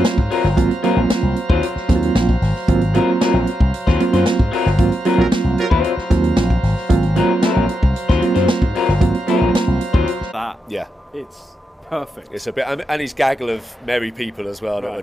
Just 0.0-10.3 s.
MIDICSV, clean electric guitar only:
0, 0, Header, 1, 2, 480
1, 0, Start_track
1, 0, Tempo, 528169
1, 520, Time_signature, 4, 2, 24, 8
1, 9388, End_track
2, 0, Start_track
2, 0, Title_t, "Clean electric guitar"
2, 0, Program_c, 0, 27
2, 278, Note_on_c, 0, 54, 89
2, 286, Note_on_c, 0, 60, 86
2, 287, Note_on_c, 0, 65, 97
2, 292, Note_on_c, 0, 70, 100
2, 406, Note_off_c, 0, 54, 0
2, 410, Note_off_c, 0, 60, 0
2, 411, Note_off_c, 0, 65, 0
2, 413, Note_off_c, 0, 70, 0
2, 752, Note_on_c, 0, 54, 88
2, 758, Note_on_c, 0, 60, 80
2, 761, Note_on_c, 0, 65, 94
2, 767, Note_on_c, 0, 70, 86
2, 883, Note_off_c, 0, 54, 0
2, 886, Note_off_c, 0, 60, 0
2, 888, Note_off_c, 0, 65, 0
2, 891, Note_off_c, 0, 70, 0
2, 1358, Note_on_c, 0, 72, 81
2, 1364, Note_on_c, 0, 65, 83
2, 1371, Note_on_c, 0, 60, 80
2, 1373, Note_on_c, 0, 54, 78
2, 1486, Note_off_c, 0, 72, 0
2, 1489, Note_off_c, 0, 65, 0
2, 1492, Note_off_c, 0, 60, 0
2, 1494, Note_off_c, 0, 54, 0
2, 2673, Note_on_c, 0, 54, 92
2, 2684, Note_on_c, 0, 65, 89
2, 2685, Note_on_c, 0, 60, 89
2, 2689, Note_on_c, 0, 70, 101
2, 2803, Note_off_c, 0, 54, 0
2, 2808, Note_off_c, 0, 65, 0
2, 2809, Note_off_c, 0, 60, 0
2, 2811, Note_off_c, 0, 70, 0
2, 2916, Note_on_c, 0, 54, 89
2, 2924, Note_on_c, 0, 60, 88
2, 2926, Note_on_c, 0, 65, 101
2, 2933, Note_on_c, 0, 70, 92
2, 3044, Note_off_c, 0, 54, 0
2, 3048, Note_off_c, 0, 60, 0
2, 3049, Note_off_c, 0, 65, 0
2, 3053, Note_off_c, 0, 70, 0
2, 3515, Note_on_c, 0, 72, 96
2, 3523, Note_on_c, 0, 65, 86
2, 3528, Note_on_c, 0, 60, 80
2, 3533, Note_on_c, 0, 54, 72
2, 3644, Note_off_c, 0, 72, 0
2, 3648, Note_off_c, 0, 65, 0
2, 3650, Note_off_c, 0, 60, 0
2, 3653, Note_off_c, 0, 54, 0
2, 3755, Note_on_c, 0, 72, 68
2, 3759, Note_on_c, 0, 65, 61
2, 3769, Note_on_c, 0, 54, 59
2, 3769, Note_on_c, 0, 60, 54
2, 3856, Note_off_c, 0, 72, 0
2, 3858, Note_off_c, 0, 65, 0
2, 3863, Note_off_c, 0, 54, 0
2, 3863, Note_off_c, 0, 60, 0
2, 4105, Note_on_c, 0, 54, 104
2, 4116, Note_on_c, 0, 60, 94
2, 4119, Note_on_c, 0, 65, 98
2, 4124, Note_on_c, 0, 70, 100
2, 4238, Note_off_c, 0, 54, 0
2, 4243, Note_off_c, 0, 60, 0
2, 4245, Note_off_c, 0, 65, 0
2, 4248, Note_off_c, 0, 70, 0
2, 4594, Note_on_c, 0, 54, 67
2, 4595, Note_on_c, 0, 60, 84
2, 4603, Note_on_c, 0, 65, 80
2, 4606, Note_on_c, 0, 70, 81
2, 4722, Note_off_c, 0, 54, 0
2, 4723, Note_off_c, 0, 60, 0
2, 4727, Note_off_c, 0, 65, 0
2, 4728, Note_off_c, 0, 70, 0
2, 5182, Note_on_c, 0, 72, 81
2, 5190, Note_on_c, 0, 65, 72
2, 5198, Note_on_c, 0, 60, 80
2, 5201, Note_on_c, 0, 54, 79
2, 5372, Note_off_c, 0, 72, 0
2, 5376, Note_off_c, 0, 65, 0
2, 5380, Note_off_c, 0, 60, 0
2, 5381, Note_off_c, 0, 54, 0
2, 6508, Note_on_c, 0, 54, 93
2, 6513, Note_on_c, 0, 60, 98
2, 6517, Note_on_c, 0, 65, 107
2, 6523, Note_on_c, 0, 70, 97
2, 6639, Note_off_c, 0, 54, 0
2, 6641, Note_off_c, 0, 60, 0
2, 6643, Note_off_c, 0, 65, 0
2, 6646, Note_off_c, 0, 70, 0
2, 6750, Note_on_c, 0, 54, 83
2, 6758, Note_on_c, 0, 60, 78
2, 6764, Note_on_c, 0, 65, 82
2, 6767, Note_on_c, 0, 70, 88
2, 6935, Note_off_c, 0, 54, 0
2, 6939, Note_off_c, 0, 60, 0
2, 6942, Note_off_c, 0, 65, 0
2, 6943, Note_off_c, 0, 70, 0
2, 7350, Note_on_c, 0, 72, 93
2, 7355, Note_on_c, 0, 65, 83
2, 7363, Note_on_c, 0, 60, 89
2, 7366, Note_on_c, 0, 54, 72
2, 7480, Note_off_c, 0, 72, 0
2, 7482, Note_off_c, 0, 65, 0
2, 7486, Note_off_c, 0, 60, 0
2, 7488, Note_off_c, 0, 54, 0
2, 7586, Note_on_c, 0, 72, 74
2, 7592, Note_on_c, 0, 65, 65
2, 7602, Note_on_c, 0, 54, 56
2, 7602, Note_on_c, 0, 60, 62
2, 7690, Note_off_c, 0, 72, 0
2, 7693, Note_off_c, 0, 65, 0
2, 7698, Note_off_c, 0, 54, 0
2, 7698, Note_off_c, 0, 60, 0
2, 7955, Note_on_c, 0, 54, 92
2, 7962, Note_on_c, 0, 60, 91
2, 7967, Note_on_c, 0, 65, 96
2, 7971, Note_on_c, 0, 70, 105
2, 8082, Note_off_c, 0, 54, 0
2, 8086, Note_off_c, 0, 60, 0
2, 8088, Note_off_c, 0, 65, 0
2, 8090, Note_off_c, 0, 70, 0
2, 8426, Note_on_c, 0, 54, 81
2, 8433, Note_on_c, 0, 60, 85
2, 8442, Note_on_c, 0, 65, 85
2, 8445, Note_on_c, 0, 70, 84
2, 8613, Note_off_c, 0, 54, 0
2, 8617, Note_off_c, 0, 60, 0
2, 8621, Note_off_c, 0, 65, 0
2, 8623, Note_off_c, 0, 70, 0
2, 9028, Note_on_c, 0, 72, 83
2, 9037, Note_on_c, 0, 65, 86
2, 9041, Note_on_c, 0, 60, 79
2, 9044, Note_on_c, 0, 54, 81
2, 9159, Note_off_c, 0, 72, 0
2, 9164, Note_off_c, 0, 65, 0
2, 9165, Note_off_c, 0, 60, 0
2, 9167, Note_off_c, 0, 54, 0
2, 9388, End_track
0, 0, End_of_file